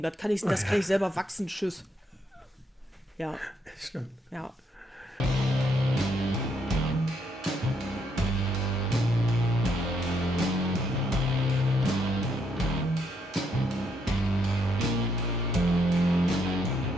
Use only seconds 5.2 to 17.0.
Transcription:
<<
  \new Staff \with { instrumentName = "Distorted electric guitar" } { \clef bass \time 4/4 \key c \minor \tempo 4 = 82 c,4 g,8 c,8 ees,16 r4 c,8 r16 | g,4 bes,4 f,4 fis,8 c,16 c,16 | c,4 g,8 c,8 ees,16 r4 c,8 r16 | g,4 bes,4 f,4 fis,8 c,16 c,16 | }
  \new Staff \with { instrumentName = "Distorted electric guitar" } { \clef bass \time 4/4 \key c \minor c,4 g,8 c,8 ees,16 r4 c,8 r16 | g,4 bes,4 f,4 fis,8 c,16 c,16 | c,4 g,8 c,8 ees,16 r4 c,8 r16 | g,4 bes,4 f,4 fis,8 c,16 c,16 | }
  \new Staff \with { instrumentName = "Fingered electric bass" } { \clef bass \time 4/4 \key c \minor c,,4 g,,8 c,,8 ees,,16 r4 c,,8 r16 | g,,4 bes,,4 f,,4 fis,,8 c,,16 c,,16 | c,,4 g,,8 c,,8 ees,,16 r4 c,,8 r16 | g,,4 bes,,4 f,,4 fis,,8 c,,16 c,,16 | }
  \new DrumStaff \with { instrumentName = "Drums" } \drummode { \time 4/4 <cymc bd>8 cymr8 <cymr sn>8 cymr8 <bd cymr>8 cymr8 <cymr sn>8 cymr8 | <bd cymr>8 cymr8 <cymr sn>8 cymr8 <bd cymr>8 cymr8 <cymr sn>8 cymr8 | <bd cymr>8 cymr8 <cymr sn>8 cymr8 <bd cymr>8 cymr8 <cymr sn>8 cymr8 | <bd cymr>8 cymr8 <cymr sn>8 cymr8 <bd cymr>8 cymr8 <cymr sn>8 cymr8 | }
>>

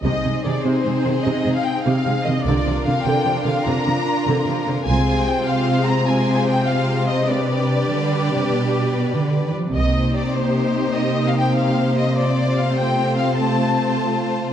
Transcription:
<<
  \new Staff \with { instrumentName = "Violin section" } { \time 12/8 \key aes \lydian \tempo 4. = 99 ees''4 d''8 c''4. ees''8. f''16 g''8 f''4 ees''8 | d''4 f''8 g''4 f''8 bes''2~ bes''8 r8 | aes''4 g''8 f''4 bes''8 aes''4 g''8 f''4 ees''8 | d''1~ d''4. r8 |
ees''4 d''8 c''4. ees''8. f''16 g''8 f''4 ees''8 | d''4 f''8 g''4 f''8 a''2~ a''8 r8 | }
  \new Staff \with { instrumentName = "Violin section" } { \time 12/8 \key aes \lydian << { aes'1. | bes'1. | c''4. c''4. c''4. c''4. | b'1~ b'4. r8 |
c''1.~ | c''1. | } \\ { ees'1. | f'1. | f'4. f'4. f'4. f'4. | g'1~ g'4. r8 |
g'1. | f'1. | } >> }
  \new Staff \with { instrumentName = "Viola section" } { \clef bass \time 12/8 \key aes \lydian << { c'1. | d'1. | c'4. c'4. c'4. c'4. | d'1~ d'4. r8 |
ees'1. | c'1. | } \\ { c8 aes8 ees8 c8 aes8 ees8 c8 aes8 r8 c8 aes8 ees8 | d8 f8 d8 d8 f8 d8 d8 f8 r8 d8 f8 d8 | aes4. aes4. aes4. aes4. | g1~ g4. r8 |
bes1.~ | bes4. a1~ a8 | } >> }
  \new Staff \with { instrumentName = "Cello section" } { \clef bass \time 12/8 \key aes \lydian c8 c8 c8 c8 c8 c8 c8 c8 r8 c8 c8 c8 | c8 c8 c8 c8 c8 c8 c8 c8 r8 c8 c8 c8 | c1.~ | c4. d4 c8 b,4. d8. ees16 f8 |
c1.~ | c1. | }
  \new Staff \with { instrumentName = "Double bass section" } { \clef bass \time 12/8 \key aes \lydian c,8 r1 r4. | c,8 r1 r4. | c,4 r1 r4 | r1. |
c,4 r1 r4 | r1. | }
>>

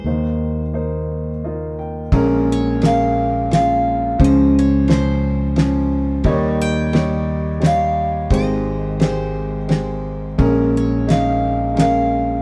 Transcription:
<<
  \new Staff \with { instrumentName = "Steel-string acoustic guitar" } { \time 3/4 \key bes \dorian \tempo 4 = 87 c''2~ c''8 r8 | r8 des''8 f''4 f''4 | ees''8 des''8 c''4. r8 | r8 g''4. f''4 |
ees''4 c''4. r8 | r8 des''8 f''4 f''4 | }
  \new Staff \with { instrumentName = "Upright piano" } { \time 3/4 \key bes \dorian << { r2 ees''8 g''8 | r2. | r2. | r2. |
r2. | r2. | } \\ { <bes ees' c''>4 <bes ees' c''>4 <bes ees' f'>4 | <aes des' bes'>4 <aes des' bes'>4 <aes des' f'>4 | <f des' c''>4 <f des' c''>4 <f des' c''>4 | <g ees' des''>4 <g ees' des''>4 <g ees' des''>4 |
<aes g' c''>4 <aes g' c''>4 <aes g' c''>4 | <aes des' bes'>4 <aes des' ees'>4 <aes des' bes'>4 | } >> }
  \new Staff \with { instrumentName = "Upright piano" } { \clef bass \time 3/4 \key bes \dorian <ees, ees>2. | <bes,, bes,>2. | <des, des>2. | <ees, ees>2. |
<aes,, aes,>2. | <bes,, bes,>2. | }
  \new Staff \with { instrumentName = "Fingered electric bass" } { \clef bass \time 3/4 \key bes \dorian ees,2. | bes,,2. | des,2. | ees,2. |
aes,,2. | bes,,2. | }
  \new DrumStaff \with { instrumentName = "Drums" } \drummode { \time 3/4 r4 r4 r4 | <bd cymr>4 <cymr sn>4 <cymr sn>4 | <bd cymr>4 <cymr sn>4 <cymr sn>4 | <bd cymr>4 <cymr sn>4 <cymr sn>4 |
<bd cymr>4 <cymr sn>4 <cymr sn>4 | <bd cymr>4 <cymr sn>4 <cymr sn>4 | }
>>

